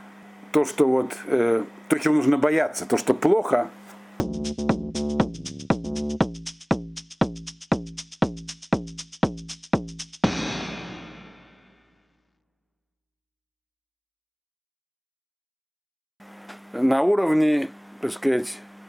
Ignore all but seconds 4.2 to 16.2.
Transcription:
4.20 4.52 D2 medium
4.20 shaker soft
4.33 shaker soft
4.45 shaker medium
4.58 4.89 D2 medium
4.58 shaker soft
4.69 kick medium
4.69 shaker soft
4.95 5.27 D2 loud
4.95 shaker medium
5.09 shaker soft
5.20 kick loud
5.20 shaker soft
5.34 5.65 D1 loud
5.34 shaker soft
5.46 shaker medium
5.60 shaker soft
5.70 kick loud
5.70 shaker soft
5.84 6.15 D2 medium
5.84 shaker soft
5.96 shaker medium
6.10 shaker soft
6.21 kick loud
6.21 shaker soft
6.35 shaker soft
6.46 shaker medium
6.60 shaker soft
6.71 kick medium
6.71 shaker soft
6.97 shaker medium
7.11 shaker soft
7.21 kick loud
7.21 shaker soft
7.36 shaker soft
7.47 shaker medium
7.61 shaker soft
7.72 kick medium
7.72 shaker soft
7.86 shaker soft
7.98 shaker medium
8.12 shaker soft
8.22 kick loud
8.22 shaker soft
8.37 shaker soft
8.49 shaker medium
8.62 shaker soft
8.73 kick medium
8.73 shaker soft
8.87 shaker soft
8.98 shaker medium
9.13 shaker soft
9.23 kick loud
9.23 shaker soft
9.38 shaker soft
9.49 shaker medium
9.63 shaker soft
9.73 kick loud
9.73 shaker soft
9.88 shaker soft
9.99 shaker medium
10.13 shaker soft
10.24 kick loud
10.24 crash medium
10.24 impact medium

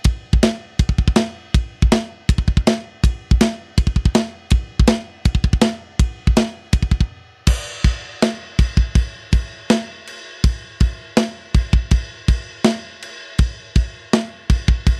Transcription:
0.04 kick loud
0.04 ride bell medium
0.33 kick medium
0.43 snare loud
0.43 ride bell medium
0.79 kick loud
0.79 ride bell medium
0.89 kick medium
0.98 kick medium
1.08 kick medium
1.16 snare medium
1.16 ride bell medium
1.54 kick loud
1.54 ride bell medium
1.82 kick medium
1.92 snare loud
1.92 ride bell medium
2.29 kick loud
2.29 ride bell medium
2.38 kick medium
2.48 kick medium
2.57 kick medium
2.67 snare loud
2.67 ride bell medium
3.04 kick loud
3.04 ride bell medium
3.31 kick medium
3.41 snare loud
3.41 ride bell medium
3.78 kick loud
3.78 ride bell medium
3.87 kick medium
3.96 kick medium
4.05 kick medium
4.15 snare loud
4.15 ride bell medium
4.50 kick loud
4.50 ride bell medium
4.79 kick medium
4.87 snare loud
4.87 ride bell medium
5.25 kick loud
5.25 ride bell medium
5.35 kick medium
5.44 kick medium
5.53 kick medium
5.61 snare loud
5.61 ride bell medium
5.99 kick loud
5.99 ride bell medium
6.27 kick medium
6.37 snare loud
6.37 ride bell medium
6.73 kick loud
6.73 ride bell medium
6.82 kick medium
6.91 kick medium
7.01 kick medium
7.47 kick loud
7.47 crash loud
7.47 crash medium
7.84 kick medium
7.84 crash medium
8.22 snare loud
8.22 crash medium
8.59 kick medium
8.59 crash medium
8.77 kick medium
8.95 kick loud
8.95 crash medium
9.33 kick loud
9.33 crash medium
9.70 snare loud
9.70 crash medium
10.07 crash medium
10.44 kick loud
10.44 crash medium
10.80 kick medium
10.80 crash medium
11.17 snare loud
11.17 crash medium
11.54 kick medium
11.54 crash medium
11.73 kick medium
11.91 kick loud
11.91 crash medium
12.28 kick medium
12.28 crash medium
12.64 snare loud
12.64 crash medium
13.02 crash medium
13.38 kick loud
13.38 crash medium
13.75 kick medium
13.75 crash medium
14.13 snare loud
14.13 crash medium
14.50 kick medium
14.50 crash medium
14.68 kick medium
14.87 kick loud
14.87 crash medium

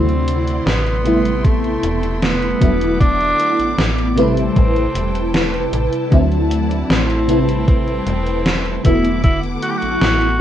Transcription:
0.00 0.61 D2 loud
0.00 0.98 C3 medium
0.00 0.97 D3 medium
0.00 0.98 F#3 medium
0.00 0.98 A3 medium
0.00 0.68 C4 loud
0.00 0.99 E4 medium
0.00 1.04 E4 medium
0.00 1.04 D5 medium
0.00 1.04 F#5 medium
0.00 2.59 C6 medium
0.09 closed hi-hat soft
0.28 closed hi-hat medium
0.48 closed hi-hat medium
0.66 1.77 A1 loud
0.66 1.46 B3 loud
0.66 snare loud
0.66 closed hi-hat medium
0.87 closed hi-hat soft
1.04 2.53 C3 medium
1.04 2.53 G3 medium
1.04 2.54 A3 medium
1.04 2.54 B3 medium
1.04 4.14 E4 medium
1.04 2.55 E4 medium
1.04 4.14 A4 medium
1.04 2.60 G5 medium
1.04 closed hi-hat medium
1.25 closed hi-hat medium
1.44 2.22 A3 loud
1.44 kick loud
1.44 closed hi-hat medium
1.64 closed hi-hat soft
1.83 2.55 E1 loud
1.83 closed hi-hat loud
2.03 closed hi-hat soft
2.22 2.96 B3 loud
2.22 snare loud
2.22 closed hi-hat medium
2.42 closed hi-hat soft
2.60 3.33 E1 loud
2.60 4.09 D3 medium
2.60 4.09 F#3 medium
2.60 4.10 A3 medium
2.60 4.10 B3 medium
2.60 4.10 E4 medium
2.60 4.16 F#5 medium
2.60 4.16 D6 medium
2.60 kick loud
2.60 closed hi-hat medium
2.81 closed hi-hat medium
3.00 3.86 D4 loud
3.00 kick loud
3.00 closed hi-hat medium
3.21 closed hi-hat soft
3.40 closed hi-hat medium
3.59 3.75 A1 soft
3.59 closed hi-hat medium
3.78 4.50 A1 loud
3.78 snare loud
3.78 closed hi-hat medium
3.98 closed hi-hat soft
4.16 6.04 C3 medium
4.16 6.04 G3 medium
4.16 6.04 A3 medium
4.16 5.69 C4 loud
4.16 10.40 E4 medium
4.16 6.05 E4 loud
4.16 6.10 A4 medium
4.16 6.05 B4 medium
4.16 6.10 G5 medium
4.16 8.81 A5 medium
4.16 closed hi-hat medium
4.37 closed hi-hat medium
4.56 4.88 A1 loud
4.56 kick loud
4.56 closed hi-hat medium
4.76 closed hi-hat soft
4.95 5.67 E1 medium
4.95 closed hi-hat loud
5.15 closed hi-hat medium
5.34 snare loud
5.34 closed hi-hat medium
5.54 closed hi-hat soft
5.73 5.89 A1 medium
5.73 closed hi-hat medium
5.93 closed hi-hat medium
6.11 6.84 D2 medium
6.11 7.21 D3 medium
6.11 7.21 F#3 medium
6.11 7.21 A3 medium
6.11 7.22 C4 medium
6.11 7.22 E4 medium
6.11 7.28 D5 medium
6.11 7.28 F#5 medium
6.11 kick loud
6.11 closed hi-hat medium
6.32 closed hi-hat soft
6.51 closed hi-hat medium
6.71 closed hi-hat medium
6.90 8.01 A1 medium
6.90 7.64 C4 medium
6.90 snare loud
6.90 closed hi-hat medium
7.10 closed hi-hat soft
7.27 8.76 C3 medium
7.27 8.77 G3 medium
7.27 8.77 A3 medium
7.27 8.78 E4 medium
7.27 8.83 A4 medium
7.27 8.78 B4 medium
7.27 8.83 G5 medium
7.27 closed hi-hat medium
7.49 closed hi-hat medium
7.68 8.81 C4 loud
7.68 kick loud
7.68 closed hi-hat medium
7.88 closed hi-hat soft
8.07 8.79 E1 loud
8.07 closed hi-hat medium
8.27 closed hi-hat medium
8.46 snare loud
8.46 closed hi-hat medium
8.66 closed hi-hat soft
8.83 9.57 E1 medium
8.83 10.32 D3 medium
8.83 10.33 F#3 medium
8.83 10.33 A3 medium
8.83 10.33 B3 medium
8.83 9.21 E4 loud
8.83 10.34 E4 medium
8.83 10.40 A4 medium
8.83 10.39 F#5 medium
8.83 10.39 D6 medium
8.83 kick loud
8.83 closed hi-hat medium
9.04 closed hi-hat medium
9.24 9.40 E4 loud
9.24 kick loud
9.24 closed hi-hat medium
9.43 closed hi-hat soft
9.62 9.71 F#4 loud
9.62 closed hi-hat medium
9.69 9.78 G4 medium
9.77 10.40 F#4 loud
9.82 9.98 A1 soft
9.82 closed hi-hat medium
10.01 10.40 A1 loud
10.01 snare loud
10.01 closed hi-hat soft
10.21 closed hi-hat soft

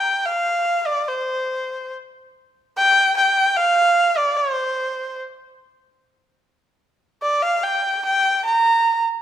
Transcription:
0.00 0.27 G5 medium
0.25 0.88 F5 medium
0.86 1.10 D5 medium
1.09 1.93 C5 medium
2.77 3.15 G5 loud
3.16 3.58 G5 medium
3.57 4.19 F5 medium
4.17 4.38 D5 medium
4.37 5.19 C5 medium
7.22 7.44 D5 medium
7.42 7.64 F5 medium
7.63 8.04 G5 medium
8.05 8.43 G5 medium
8.45 9.04 A#5 medium

